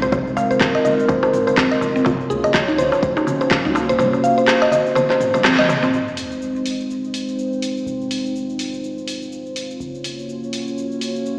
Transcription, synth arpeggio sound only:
0.02 C5
0.13 C5
0.37 F5
0.51 C5
0.75 D#5
0.85 D#5
1.09 C5
1.23 C5
1.47 C5
1.57 C4
1.72 D#5
1.96 C4
2.06 F4
2.30 G#4
2.44 D#5
2.68 D#4
2.78 C5
3.03 C5
3.17 D#4
3.41 C5
3.51 F4
3.65 D#4
3.89 C5
3.99 C5
4.24 F5
4.38 C5
4.62 D#5
4.72 D#5
4.96 C5
5.10 C5
5.35 C5
5.45 C4
5.59 D#5
5.83 C4

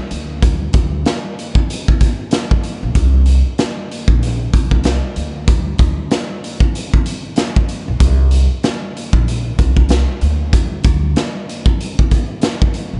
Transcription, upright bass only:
0.11 D2
0.74 D2
2.83 A#1
2.95 C2
4.08 A#1
4.54 C2
5.16 D2
5.79 D2
7.88 A#1
8.00 C2
9.13 A#1
9.59 C2
10.22 D2
10.85 D2
12.93 A#1

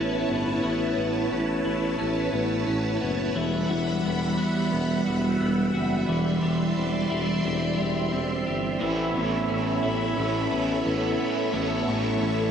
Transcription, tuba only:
Already playing: A1
0.28 G1
0.63 A1
0.97 A1
1.31 A1
1.65 A1
1.99 A1
2.33 A1
2.67 A1
3.01 F#1
3.35 E1
3.70 E1
4.04 E1
4.72 E1
5.06 E1
5.40 E1
5.74 F#1
6.08 E1
6.42 E1
6.76 E1
7.11 E1
7.44 E1
7.79 E1
8.13 E1
8.47 G1
8.81 A1
9.15 A1
9.49 A1
9.84 A1
10.17 A1
10.51 A1
10.86 A1
11.53 A1
11.87 A1
12.21 A1

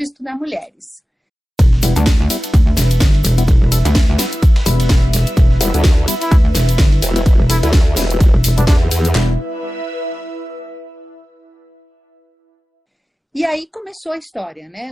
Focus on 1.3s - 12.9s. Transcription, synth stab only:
1.83 G3 B3 E4
1.96 G3 B3 D4
2.30 G3 B3 E4
3.38 G3 B3 E4
3.72 G3 B3 A4
3.85 G3 B3 E4
4.19 G3 B3 E4
4.66 G3 B3 E4
5.61 G3 B3 E4
5.74 G3 B3 D4
6.08 G3 B3 E4
7.16 G3 B3 E4
7.50 G3 B3 A4
7.63 G3 B3 E4
7.97 G3 B3 E4
8.58 G3 B3 E4
9.15 G3 B3 E4

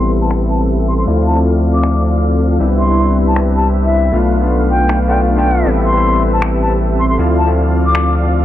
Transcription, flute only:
Already playing: C6
0.21 A5
0.50 A5
0.88 C6
0.98 C6
1.26 A5
1.74 D6
2.79 C6
3.27 A5
3.56 A5
3.85 E5
4.70 G5
5.09 G5
5.38 G5
5.85 C6
6.33 A5
6.61 A5
6.99 C6
7.09 C6
7.38 A5
7.86 D6

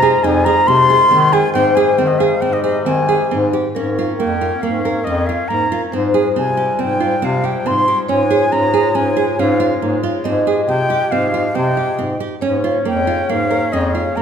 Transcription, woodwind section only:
Already playing: D#3 G#3 F4
1.53 C3 G3
3.74 A#3 C4 C#4
5.94 F3 G3 G#3
8.09 C#3 F4
10.24 F3 G4
12.42 C#3 A#3 C#4

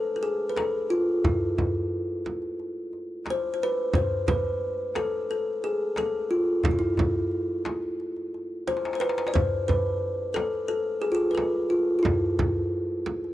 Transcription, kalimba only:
Already playing: A4
0.16 A4
0.23 G#4
0.49 B4
0.57 A4
0.90 F4
1.25 E4
3.30 C5
3.54 C5
3.63 B4
3.95 C5
4.28 B4
4.96 A4
5.31 A4
5.64 G#4
5.98 A4
6.31 F4
6.66 E4
6.71 F4
6.79 E4
8.68 C5
8.95 C5
9.00 B4
9.28 D5
9.34 C5
9.68 B4
10.34 A4
10.68 A4
11.02 G#4
11.12 F4 G#4
11.31 A4 B4
11.70 F4
11.99 E4 F4

